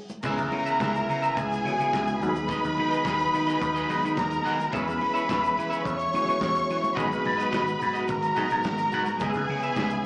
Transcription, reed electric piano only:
0.24 E3 G#3 B3 C#4 G#4
1.64 E3 G#3 B3 C#4 F#4
1.72 G#4
2.21 F#3 G#3 B3 D#4 F#4
2.29 G#4
3.89 F#3 G#3 B3 D4 G#4
3.97 D#4
4.73 E3 G#3 B3 C#4 G#4
6.14 E3 G#3 B3 C#4 F#4
6.21 G#4
6.97 F#3 G#3 B3 D#4 G#4
8.36 F#3 G#3 B3 D#4 G#4
9.20 D#3 G#3 B3 C#4 G#4
9.26 E3

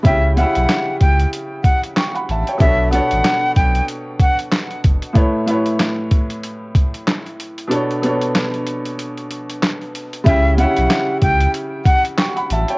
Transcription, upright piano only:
0.02 C#3 C#4 E4 G4
0.07 G5
0.36 C#3 C#4 E4 G4
0.41 E5
1.97 G5 C#6
2.14 F#5 B5
2.31 E5 A5
2.48 C#5 G5
2.57 B2 B3 D4 A4
2.62 C#5
2.91 B2 B3 D4 A4
2.95 C#5
5.13 A2 A3 E4 B4
5.18 C#5
5.46 A2 A3 E4 B4
5.51 C#5
7.67 B2 B3 D4 A4
7.72 C#5
8.02 B2 B3 D4 A4
8.06 C#5
10.24 C#3 C#4 E4 G4
10.28 G5
10.57 C#3 C#4 E4 G4
10.62 E5
12.18 G5 C#6
12.36 F#5 B5
12.52 E5 A5
12.70 C#5 G5

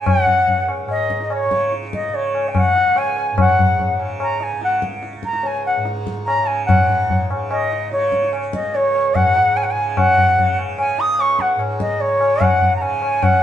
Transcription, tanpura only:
Already playing: C#2 G#2 C#3
0.23 C#2
0.85 G#2
1.46 C#3
2.09 C#3
2.71 C#2
3.32 G#2
3.92 C#3
4.53 C#3
5.16 C#2
5.76 G#2
6.38 C#3
6.69 G#2
7.31 C#3
7.92 C#3
8.52 C#2
9.13 G#2
9.75 C#3
10.36 C#3
10.97 C#2
11.56 G#2
12.17 C#3
12.76 C#3
13.38 C#2

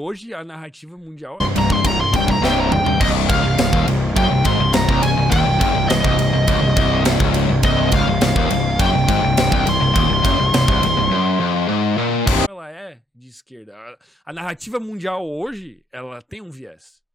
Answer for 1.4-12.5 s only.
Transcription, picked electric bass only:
1.56 C1
1.84 C1
2.13 C1
2.42 C1
3.01 C1
3.29 C#1
3.44 C1
3.59 C1
3.73 D#1
3.87 C1
4.17 F#1
4.30 C1
4.45 G#1
4.59 C1
4.74 C1
4.88 C1
5.03 C1
5.17 C1
5.32 D#1
5.46 C1
5.61 F#1
5.75 C1
5.90 C1
6.05 C1
6.19 C1
6.33 C1
6.48 C#1
6.63 C1
6.77 C1
7.20 C#1
7.50 C1
7.63 C1
7.92 C#1
8.07 C1
8.21 C1
8.36 D#1
8.50 C1
8.79 F#1
8.93 C1
9.09 G#1
9.23 C1
9.37 C1
9.52 C1
9.65 C1
9.80 C1
9.96 D#1
10.09 C1
10.25 F#1
10.38 C1
10.53 C1
10.68 C1
10.82 C1
10.96 C1
12.27 C1

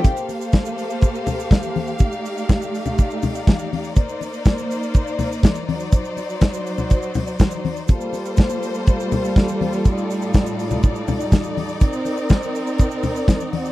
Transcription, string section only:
0.04 A#3 G4 A4 C5 F5
2.00 A3 D#4 D5
3.97 A#3 C5
5.69 F#3 C5
7.89 G3 A#3 F4 A4 C5
9.85 A2 D#4 D5
11.82 C4 A#4
13.53 C4 F#4

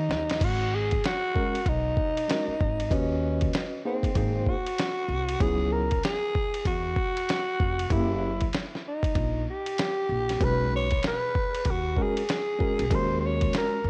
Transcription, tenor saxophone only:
Already playing: D#4
0.44 F#4
0.75 G#4
1.06 F#4
1.68 D#4
2.94 C#4
3.87 C4
4.49 F#4
5.42 G#4
5.72 A#4
6.05 G#4
6.67 F#4
7.92 E4
8.88 D#4
9.50 G4
10.44 B4
10.76 C#5
11.07 B4
11.71 F#4
12.02 G#4
12.95 C5
13.20 C5
13.27 C#5
13.57 A#4

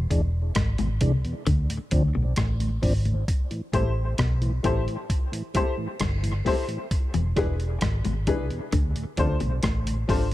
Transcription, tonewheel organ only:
0.10 E3 G#3 D4
0.79 E2 B2
1.01 E3 G#3 D4
1.25 E2 B2
1.70 D2 A2
1.92 F3 C4 D4
2.15 D2 A2
2.60 D2 A2
2.82 F3 C4 D4
3.06 D2 A2
3.51 A2 E3
3.73 G3 A3 C4
4.41 A2 E3
4.63 G3 A3 C4
4.86 A2 E3
5.32 A2 E3
5.54 G3 A3 C4
5.77 A2 E3
6.23 A2 E3
6.45 G3 A3 C4
6.68 A2 E3
7.14 E2 B2
7.36 E3 G#3 D4
8.04 E2 B2
8.27 E3 G#3 D4
8.50 E2 B2
8.96 D2 A2
9.17 F3 C4 D4
9.40 D2 A2
9.86 D2 A2
10.08 F3 C4 D4

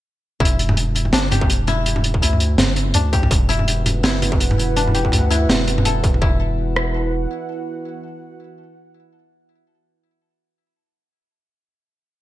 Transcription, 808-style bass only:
0.40 E1
1.13 F#1
1.50 E1
2.22 D2
2.58 F#1
2.95 D2
3.31 E1
4.04 F#1
4.40 E1
5.12 D2
5.49 E1
6.22 E1

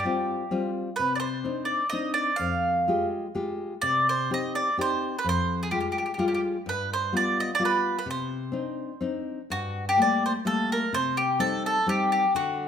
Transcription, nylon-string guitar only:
0.05 G3 C4 F4
0.51 G3 C4 F4
0.99 C3
1.44 C4 D4 D#4
1.93 C4 D4 D#4
2.39 F2
2.88 G#3 F4 G4
3.35 G#3 F4 G4
3.83 C3
4.31 C4 D#4 G4
4.77 C4 D#4 G4
5.24 F2
5.72 G3 G#3 F4
6.18 G3 G#3 F4
6.66 G2
7.12 G3 B3 F4
7.59 G3 B3 F4
8.06 C3
8.52 C4 D4 D#4
9.01 C4 D4 D#4
9.50 G2
9.97 G3 A3 A#3
10.45 G3 A3 A#3
10.93 C3
11.39 G3 C4 D#4
11.86 G3 C4 D#4
12.35 D3

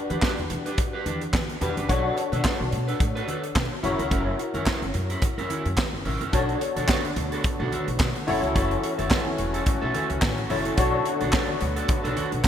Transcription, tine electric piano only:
Already playing: D4 F#4 G4 B4
1.61 D4 F#4 G4 B4
1.88 D4 F#4 A4 C#5
3.83 E4 F#4 A4 C#5
3.90 A#4
6.32 D4 F#4 A4 C#5
8.27 E4 F#4 A4 C#5
10.50 E4 F#4 A4 C#5
10.77 D4 F#4 A4 C#5

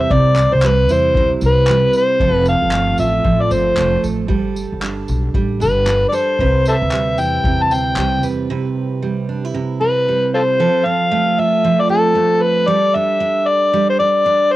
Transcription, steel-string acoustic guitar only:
Already playing: G3 C4 E4 B4
0.11 C3
0.37 C4
0.64 G3
0.90 E4
1.17 C3
1.43 C4
1.70 G3
2.21 F3 A4
2.73 A3
2.98 F4
3.25 F3
3.51 C4
3.77 A3
4.04 A4
4.28 G3 A4
4.82 D4
5.35 G3
5.60 D4
5.86 D4
6.12 A4
6.40 C3 B4
6.93 G3
7.18 E4
7.45 C3
7.71 C4
7.98 G3
8.23 B4
8.50 C3 B4
9.03 G3
9.29 D4
9.45 E4
9.54 C3
9.81 C4
10.09 G3
10.60 F3 A4
10.85 C4
11.12 A3
11.38 F4
11.64 F3
11.89 C4
12.15 A3
12.68 G3 A4
12.95 D4
13.20 D4
13.73 G3
14.00 D4
14.26 D4

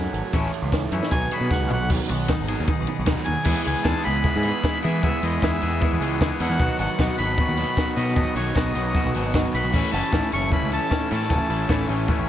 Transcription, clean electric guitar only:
0.13 muted clean electric guitar stroke
0.33 E3 A3 C#4 E4
0.53 muted clean electric guitar stroke
0.72 muted clean electric guitar stroke
0.93 E3 A3 C#4 E4
1.13 muted clean electric guitar stroke
1.32 F#3 B3 F#4 G#4
1.51 muted clean electric guitar stroke
1.69 muted clean electric guitar stroke
1.89 B2
2.08 B3
2.28 D#4
2.49 G#4
2.68 D#4
2.88 B3
3.06 D#4
3.26 F#3
3.44 E3 G#3 B3 E4 G#4
3.62 E3 G#3 B3 E4 G#4
3.83 E3 G#3 B3 E4 G#4
4.03 E3 G#3 B3 E4 G#4
4.23 E3 G#3 B3 E4 G#4
4.43 E3 G#3 B3 E4 G#4
4.62 E3 G#3 B3 E4 G#4
4.82 E3 G#3 B3 E4 G#4
5.02 E3 G#3 B3 E4 G#4
5.21 E3 G#3 B3 E4 G#4
5.40 E3 G#3 B3 E4 G#4
5.61 E3 G#3 B3 E4 G#4
5.80 E3 G#3 B3 E4 G#4
6.00 E3 G#3 B3 E4 G#4
6.20 E3 G#3 B3 E4 G#4
6.39 E3 G#3 B3 E4 G#4
6.59 B2 D#3 F#3 B3 F#4
6.79 B2 D#3 F#3 B3 F#4
6.98 B2 D#3 F#3 B3 F#4
7.18 B2 D#3 F#3 B3 F#4
7.38 B2 D#3 F#3 B3 F#4
7.57 B2 D#3 F#3 B3 F#4
7.77 B2 D#3 F#3 B3 F#4
7.96 B2 D#3 F#3 B3 F#4
8.15 B2 D#3 F#3 B3 F#4
8.35 B2 D#3 F#3 B3 F#4
8.54 B2 D#3 F#3 B3 F#4
8.74 B2 D#3 F#3 B3 F#4
8.94 B2 D#3 F#3 B3 F#4
9.14 B2 D#3 F#3 B3 F#4
9.32 B2 D#3 F#3 B3 F#4
9.53 B2 D#3 F#3 B3 F#4
9.73 A2 E3 A3 C#4 E4
9.93 A2 E3 A3 C#4 E4
10.11 A2 E3 A3 C#4 E4
10.32 A2 E3 A3 C#4 E4
10.50 A2 E3 A3 C#4 E4
10.69 A2 E3 A3 C#4 E4
10.89 A2 E3 A3 C#4 E4
11.09 A2 E3 A3 C#4 E4
11.28 A2 E3 A3 C#4 E4
11.47 A2 E3 A3 C#4 E4
11.68 A2 E3 A3 C#4 E4
11.88 A2 E3 A3 C#4 E4
12.06 A2 E3 A3 C#4 E4

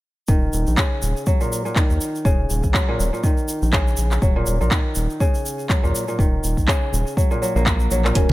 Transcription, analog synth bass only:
0.28 D#1
0.53 D#1
0.67 A#1
1.02 D#1
1.90 D#2
2.25 D#1
2.50 D#1
2.64 A#1
2.99 D#1
3.62 A#1
3.98 A#1
4.22 D#1
4.47 D#1
4.60 A#1
4.96 D#1
5.84 D#2
6.19 D#1
6.43 D#1
6.57 A#1
6.93 D#1
7.55 A#1
7.91 A#1
8.15 D#1

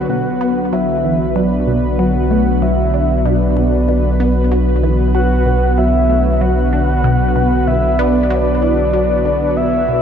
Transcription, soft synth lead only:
0.09 F#5
0.73 E5
1.36 D5
1.99 F#5
2.62 E5
3.25 D5
5.15 F#5
5.78 E5
6.41 F#5
7.67 E5
7.99 D5
9.57 E5

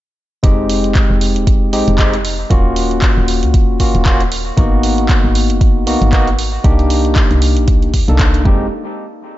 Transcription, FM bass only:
0.44 F1
1.10 F1
1.36 D#1
1.47 F1
1.73 G#1
1.88 F1
2.50 D#1
3.17 D#1
3.43 C#2
3.54 D#1
3.80 F#1
3.94 D#1
4.57 G#1
5.24 G#1
5.50 F#1
5.61 G#1
5.87 B1
6.01 G#1
6.64 C2
7.31 C2
7.57 A#1
7.68 C2
7.94 D#2
8.08 C2
8.45 F1

